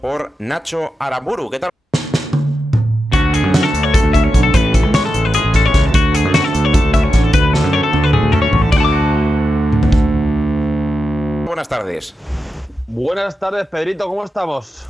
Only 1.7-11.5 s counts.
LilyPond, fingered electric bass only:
\new Staff \with { instrumentName = "Fingered electric bass" } { \clef bass \time 7/8 \key d \lydian \tempo 4 = 150 r2. r8 | d,8. fis,8 r16 d,8. d,8. b,,8 | a,,8. cis,8 r16 a,,8. a,,8. cis,8 | d,8. fis,8 r16 d,8. d,8. a,,8 |
d,8. fis,8 r16 d,8. d,8. a,,8 | d,2.~ d,8~ | d,2.~ d,8 | }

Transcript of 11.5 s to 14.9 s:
Buenas tardes. Buenas tardes, Pedrito, ¿cómo estamos?